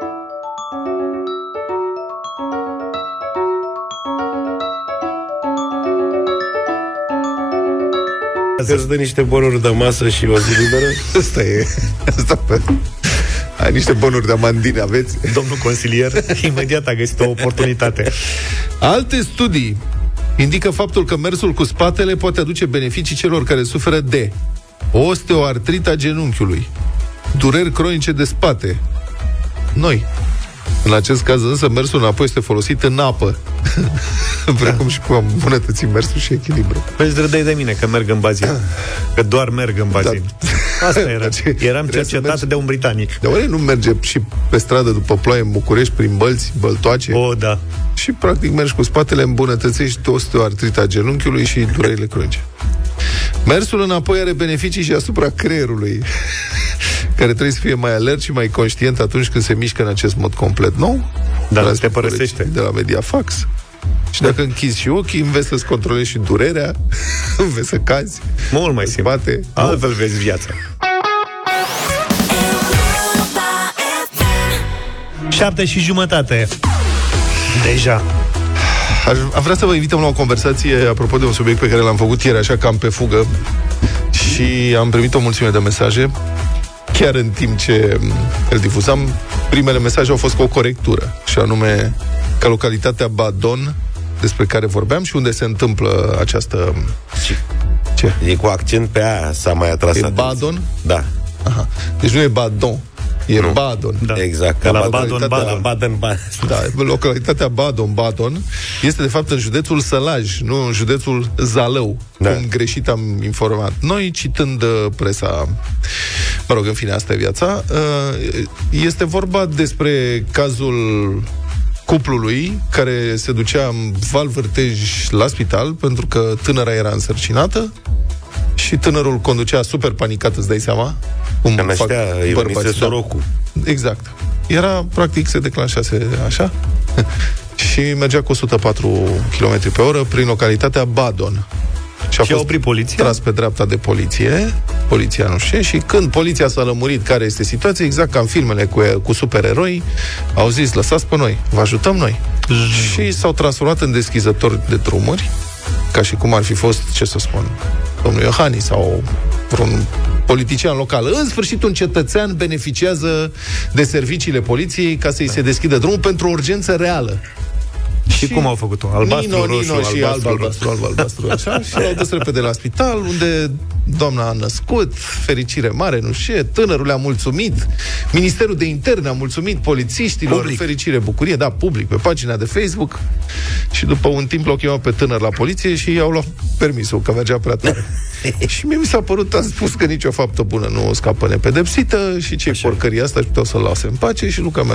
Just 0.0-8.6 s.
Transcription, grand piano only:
0.01 E4
0.72 C#4
0.85 F#4
0.99 C#4
1.13 F#4
1.55 A4
1.69 F#4
2.38 C#4
2.52 A#4
2.66 C#4
2.80 A#4
2.94 E5
3.22 C#5
3.36 F#4
4.05 C#4
4.19 A#4
4.33 C#4
4.47 A#4
4.60 E5
4.88 C#5
5.02 E4
5.44 C#4
5.72 C#4
5.85 F#4
5.99 C#4
6.13 F#4
6.27 C#5
6.55 A4
6.68 E4
7.10 C#4
7.38 C#4
7.52 F#4
7.65 C#4
7.79 F#4
7.93 C#5
8.21 A4
8.35 F#4

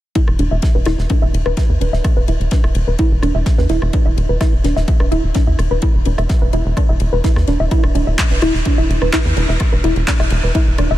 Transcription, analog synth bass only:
0.28 E1
0.39 E1
0.51 E1
0.75 E1
0.86 E1
0.98 E1
1.22 E1
1.33 E1
1.46 E1
1.69 E2
1.81 E1
1.93 E1
2.16 E1
2.28 E1
2.40 E1
2.64 E1
2.75 E1
2.87 E1
3.11 E1
3.22 E1
3.35 E1
3.58 E2
3.70 E1
3.82 E1
4.06 E1
4.17 E1
4.29 E1
4.53 E1
4.64 E1
4.76 E1
5.00 E1
5.11 E1
5.24 E1
5.47 E2
5.59 E1
5.71 E1
5.95 E1
6.06 E1
6.18 E1
6.42 E1
6.53 E1
6.65 E1
6.89 E1
7.00 E1
7.13 E1
7.36 E2
7.48 E1
7.60 E1
7.83 E1
7.95 E1
8.07 E1
8.31 E1
8.42 E1
8.54 E1
8.78 E1
8.89 E1
9.02 E1
9.25 E2
9.37 E1
9.49 E1
9.72 E1
9.84 E1
9.96 E1
10.20 E1
10.31 E1
10.43 E1
10.67 E1
10.78 E1
10.90 E1

